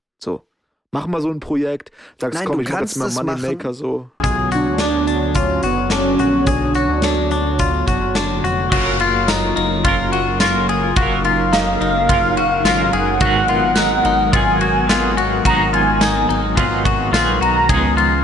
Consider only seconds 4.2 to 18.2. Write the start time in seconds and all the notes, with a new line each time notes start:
Already playing: B3
4.24 B1 D3 F#3 F#4 G#4 C#5, kick, closed hi-hat
4.52 D4 F#4, closed hi-hat
4.66 D2
4.78 D4, snare, closed hi-hat
5.07 D4, closed hi-hat
5.35 C#4 F4, kick, closed hi-hat
5.63 F#1 B3 F#4, closed hi-hat
5.90 C#4 D4, snare, closed hi-hat
6.19 A#1 F#4, closed hi-hat
6.47 B1 D4 G#4, kick, closed hi-hat
6.75 F#4, closed hi-hat
6.89 D2
7.02 D4, snare, closed hi-hat
7.31 D4, closed hi-hat
7.59 F4, kick, closed hi-hat
7.87 F#1 F#4, kick, closed hi-hat
8.15 D4, snare, closed hi-hat
8.44 F1 F#4, closed hi-hat
8.70 F#1 C#3 F#3 A#3 C#4 F4 F#4 A#4 C#5, kick, crash
8.74 F4 A#4
9.00 F4, ride
9.28 D#4, snare, ride, tambourine
9.56 F#1 D#4, ride
9.84 F#1 F#3 C#4 F4, kick, ride
9.88 A#4
10.12 F#4, ride
10.40 F#3 C#4 F4, snare, ride, tambourine
10.44 A#4
10.69 G#4, ride
10.96 F#1 F#3 C#4 D#4 F#4 F5, kick, ride
11.01 F4 A#4
11.24 F4, ride
11.53 D#4 F5, snare, ride, tambourine
11.81 F#1 D#4, ride
12.09 F#1 F#3 C#4 F4, kick, ride
12.13 A#4
12.37 F#4, ride
12.64 G#1 F#3 C#4 F4, snare, ride, tambourine
12.68 A#4
12.93 F#1 G#4 F#5, ride
13.19 G#1 G#2 D#3 F#3 G#3 B3 F#4, kick, ride
13.23 B3 D#4 G#4
13.48 F4, ride
13.75 D#4, snare, ride, tambourine
14.05 G#1 D#4, ride
14.32 G#1 F#3 B3 D#4 F4 G#5, kick, ride
14.36 G#4
14.61 F#4, ride
14.87 F#3 B3 D#4 F4, snare, ride, tambourine
14.91 G#4
15.17 F#4, ride
15.43 G#1 G#2 D#3 F#3 F#4 A#5, kick, ride
15.47 B3 D#4 G#4
15.73 F4 G#5, ride
16.01 D#4, snare, ride, tambourine
16.29 G#1 D#4, ride
16.55 G#1 F#3 B3 D#4 F4, kick, ride
16.60 G#4
16.85 F#4, kick, ride
17.12 A#1 F#3 B3 D#4 F4, snare, ride, tambourine
17.17 G#4
17.41 B1 F#4 A#5, ride
17.67 C#2 C#3 F3 G#3 B3 C#4 F4 G#4, kick, ride
17.71 B3 D#4 G#4
17.97 F4, ride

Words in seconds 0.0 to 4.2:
So. Mach mal so ein Projekt, sagst, Nein, komm, ich mach jetzt mal Moneymaker so.